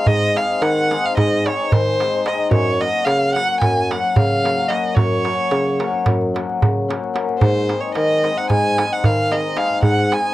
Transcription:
Already playing: hammered dulcimer G#3
0.06 bassoon G#2, violin D#5, darbuka dum
0.21 darbuka tek
0.34 hammered dulcimer G#3 C4 D#4 G#4, violin F5, darbuka tek
0.62 bassoon D#3, violin F#5, darbuka tek
0.77 darbuka tek
0.91 hammered dulcimer G#3 C4 D#4 G#4, darbuka tek
1.04 violin F5, darbuka tek
1.17 bassoon G#2, violin D#5, darbuka tek, darbuka dum
1.46 hammered dulcimer G#3 C4 D#4 G#4, violin C#5, darbuka tek
1.72 bassoon D#3, violin C5, darbuka dum
1.99 hammered dulcimer G#3 C4 D#4 G#4, darbuka tek
2.13 darbuka tek
2.26 hammered dulcimer G#3 C4 D#4 G#4, violin D#5, darbuka tek
2.38 darbuka tek
2.50 bassoon F#2, violin C#5, darbuka dum
2.66 darbuka tek
2.80 hammered dulcimer F#3 A#3 C#4 F#4, violin D#5, darbuka tek
3.05 bassoon C#3, violin F5, darbuka tek
3.22 darbuka tek
3.34 hammered dulcimer F#3 A#3 C#4 F#4, violin F#5, darbuka tek
3.49 darbuka tek
3.61 bassoon F#2, violin G#5, darbuka tek, darbuka dum
3.89 hammered dulcimer F#3 A#3 C#4 F#4, violin F#5, darbuka tek
4.09 violin F#5
4.15 bassoon C#3, violin F5, darbuka dum
4.43 hammered dulcimer F#3 A#3 C#4 F#4, darbuka tek
4.58 darbuka tek
4.68 hammered dulcimer F#3 A#3 C#4 F#4, violin D#5, darbuka tek
4.84 darbuka tek
4.95 bassoon F#2, violin C#5, darbuka dum
5.11 darbuka tek
5.24 hammered dulcimer F#3 A#3 C#4 F#4, darbuka tek
5.51 bassoon C#3, darbuka tek
5.66 darbuka tek
5.79 hammered dulcimer F#3 A#3 C#4 F#4, darbuka tek
5.93 darbuka tek
6.06 bassoon F#2, darbuka tek, darbuka dum
6.21 darbuka tek
6.34 hammered dulcimer F#3 A#3 C#4 F#4, darbuka tek
6.49 darbuka tek
6.62 bassoon C#3, darbuka dum
6.88 hammered dulcimer F#3 A#3 C#4 F#4, darbuka tek
7.04 darbuka tek
7.14 hammered dulcimer F#3 A#3 C#4 F#4, darbuka tek
7.29 darbuka tek
7.39 bassoon G#2, violin C5, darbuka dum
7.55 darbuka tek
7.68 hammered dulcimer G#3 C4 D#4 G#4, darbuka tek
7.80 violin C#5
7.95 bassoon D#3, violin D#5, darbuka tek
8.10 darbuka tek
8.22 hammered dulcimer G#3 C4 D#4 G#4, darbuka tek
8.36 violin F#5, darbuka tek
8.50 bassoon G#2, violin G#5, darbuka tek, darbuka dum
8.77 hammered dulcimer G#3 C4 D#4 G#4, darbuka tek
8.92 violin F#5
9.04 bassoon D#3, violin F5, darbuka dum
9.30 hammered dulcimer G#3 C4 D#4 G#4, violin D#5, darbuka tek
9.56 hammered dulcimer G#3 C4 D#4 G#4, violin F5, darbuka tek
9.70 darbuka tek
9.82 bassoon G#2, violin F#5, darbuka dum
10.11 hammered dulcimer G#3 C4 D#4 G#4, violin G#5, darbuka tek

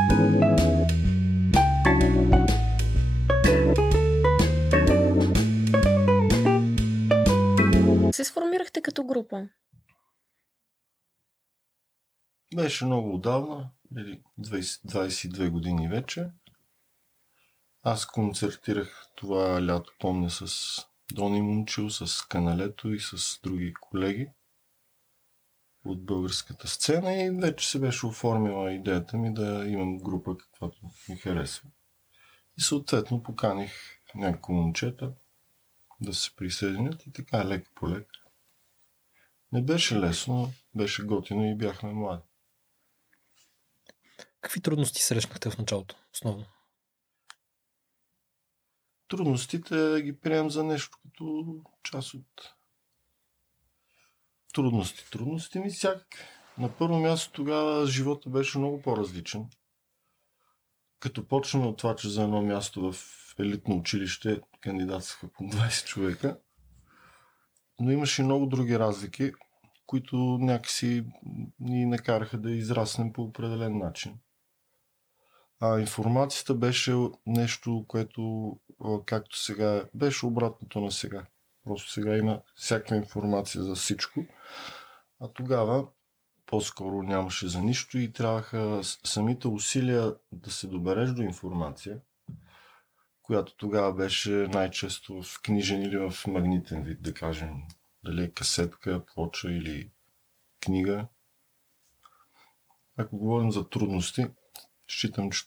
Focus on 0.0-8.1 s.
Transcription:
Already playing: hollow-body jazz guitar G#5
0.09 tonewheel organ G#2 D#3 E3 B3 C#4 G#4, kick, ride
0.42 hollow-body jazz guitar E5
0.57 tonewheel organ E2, kick, snare, hi-hat pedal, ride
0.89 ride
1.05 tonewheel organ F#2, kick
1.53 tonewheel organ C#2, hollow-body jazz guitar G5, kick, snare, hi-hat pedal, ride
1.85 tonewheel organ F#3 C#4 D4 E4 F#4, hollow-body jazz guitar A5, ride
2.00 tonewheel organ B1, kick, ride
2.32 hollow-body jazz guitar F#5, kick
2.48 tonewheel organ A1, kick, snare, hi-hat pedal, ride
2.79 ride
2.96 tonewheel organ B1, kick
3.30 hollow-body jazz guitar C#5
3.44 tonewheel organ C#2 F#3 C#4 D4 E4 A4, kick, snare, hi-hat pedal, ride
3.48 hollow-body jazz guitar B4
3.75 hollow-body jazz guitar G#4, ride
3.91 tonewheel organ D2, hollow-body jazz guitar A4, kick, ride
4.24 hollow-body jazz guitar B4
4.39 tonewheel organ D#2, kick, snare, hi-hat pedal, ride
4.43 hollow-body jazz guitar C5
4.71 tonewheel organ F#3 C4 D4 D#4 A4, hollow-body jazz guitar C#5, ride
4.87 tonewheel organ F#2, hollow-body jazz guitar D5, kick, ride
5.19 snare
5.35 tonewheel organ A2, kick, snare, hi-hat pedal, ride
5.67 ride
5.74 hollow-body jazz guitar C#5
5.82 tonewheel organ G2, hollow-body jazz guitar D5, kick, ride
5.98 hollow-body jazz guitar C#5
6.08 hollow-body jazz guitar B4
6.22 hollow-body jazz guitar A4
6.30 tonewheel organ A#2, hollow-body jazz guitar B4, kick, snare, hi-hat pedal, ride
6.46 hollow-body jazz guitar G4
6.78 tonewheel organ A2, kick, ride
7.11 hollow-body jazz guitar D5
7.25 tonewheel organ G2, hollow-body jazz guitar B4, kick, snare, hi-hat pedal, ride
7.57 tonewheel organ F#3 A3 C4 E4 G#4, ride
7.73 tonewheel organ F#2, kick, ride

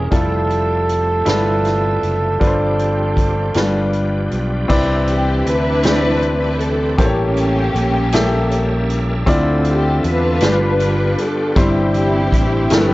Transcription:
Already playing: tonewheel organ C3, grand piano A#3 C#4 E4 G#4 A#4
0.06 trumpet G#4
0.11 fingered electric bass F1, tonewheel organ F3 A3 G4 E5, grand piano G3 E4 F4 A4, kick, closed hi-hat
0.15 trumpet A4
0.50 closed hi-hat
0.89 closed hi-hat
1.25 fingered electric bass G1, grand piano G3 E4 F4 B4, snare, closed hi-hat
1.65 snare, closed hi-hat
2.03 fingered electric bass F#1, closed hi-hat
2.39 fingered electric bass G1, grand piano G2 G3 D4 F4 B4, tonewheel organ F3 G3 C4 D4 G4, kick, closed hi-hat
2.47 grand piano C5
2.79 closed hi-hat
3.17 kick, closed hi-hat
3.54 fingered electric bass G1, grand piano G2 G3 D4 F4 B4, tonewheel organ B3, snare, closed hi-hat
3.93 closed hi-hat
4.31 fingered electric bass B1, closed hi-hat
4.68 fingered electric bass C2, grand piano C3 C4 E4 B4 D5, tonewheel organ E3 C4 D4 G4 B4, kick, crash
5.07 string section G4, closed hi-hat
5.45 fingered electric bass D2, string section D4 E4 B4, closed hi-hat
5.83 grand piano C4 E4 B4 C5, snare, closed hi-hat
5.91 grand piano D5
6.23 closed hi-hat
6.60 string section A4, closed hi-hat
6.97 fingered electric bass A1, grand piano A2 A#3 G4 A4 C5, tonewheel organ G3 A#3 C#4 A4 E5, string section G4, kick, closed hi-hat
7.01 string section A#3 C#4, grand piano C#5
7.37 closed hi-hat
7.74 fingered electric bass A#1, closed hi-hat
8.12 grand piano A#3 G4 A4 E5, snare, closed hi-hat
8.51 closed hi-hat
8.89 closed hi-hat
9.26 fingered electric bass D2, grand piano D3 C4 E4 F4 D5, tonewheel organ D3 A3 C4, kick, closed hi-hat
9.65 closed hi-hat
9.70 string section G4
10.04 fingered electric bass E2, string section D4 F4, closed hi-hat
10.08 string section B4
10.40 fingered electric bass G1, grand piano G2 G3 D4 F4 B4, tonewheel organ G3 B3 F4 G4, snare, closed hi-hat
10.80 closed hi-hat
11.18 string section A4, closed hi-hat
11.55 fingered electric bass G1, grand piano G2 G3 C4 E4 C5, tonewheel organ C3 E3 E4, string section C4 E4 G4, kick, closed hi-hat
11.94 closed hi-hat
12.32 fingered electric bass A1, kick, closed hi-hat
12.70 fingered electric bass G1, grand piano G2 F3 A3 E4 A#4, tonewheel organ F3 G3 A3, snare, closed hi-hat
12.78 grand piano B4

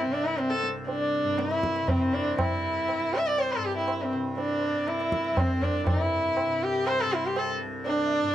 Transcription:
Already playing: tanpura C2 G2 C3
0.01 sarangi C4, harmonium E5
0.07 tanpura C3
0.13 sarangi D4
0.25 sarangi E4
0.37 sarangi C4, harmonium E5, tabla te
0.50 sarangi A4, harmonium C5
0.63 tanpura C2, tabla te
0.88 sarangi D4, tabla tin
1.01 harmonium D5
1.24 tanpura G2
1.39 sarangi E4, tabla te
1.50 harmonium E5, tabla te
1.63 tabla ke
1.76 tabla te
1.83 tanpura C3
1.88 sarangi C4, tabla tin, tabla ge
2.01 harmonium C5
2.14 sarangi D4
2.39 sarangi E4, tabla na, tabla ge
2.51 harmonium E5
2.88 tabla na
2.99 tanpura C2
3.13 sarangi E5, tabla na
3.27 sarangi D5, harmonium E5
3.38 sarangi C5, harmonium D5, tabla na
3.51 sarangi A4, harmonium C6
3.57 tanpura G2
3.64 sarangi G4, harmonium A5
3.77 sarangi E4, harmonium G5
3.88 harmonium E5, tabla na
4.02 sarangi C4
4.13 tanpura C3, harmonium C5, tabla na
4.38 sarangi D4, tabla tin
4.51 harmonium D5
4.58 harmonium C5
4.64 harmonium D5
4.74 tanpura C3
4.88 sarangi E4, tabla te
5.00 harmonium E5, tabla te
5.12 tabla ke
5.24 tabla te
5.31 tanpura C2
5.37 sarangi C4, tabla na, tabla ge
5.51 harmonium C5
5.62 sarangi D4, tabla ge
5.76 harmonium D5
5.87 tanpura G2, sarangi E4, tabla na, tabla ge
5.99 harmonium E5
6.37 tabla na
6.47 tanpura C3
6.63 sarangi G4
6.87 sarangi C5, tabla na
6.99 sarangi A4, harmonium C6
7.06 tanpura C3
7.13 sarangi E4
7.26 sarangi G4
7.36 sarangi A4, tabla na
7.50 harmonium A5
7.64 tanpura C2
7.86 sarangi D4, tabla tin
7.98 harmonium D5
8.06 harmonium E5
8.12 harmonium D5
8.22 tanpura G2

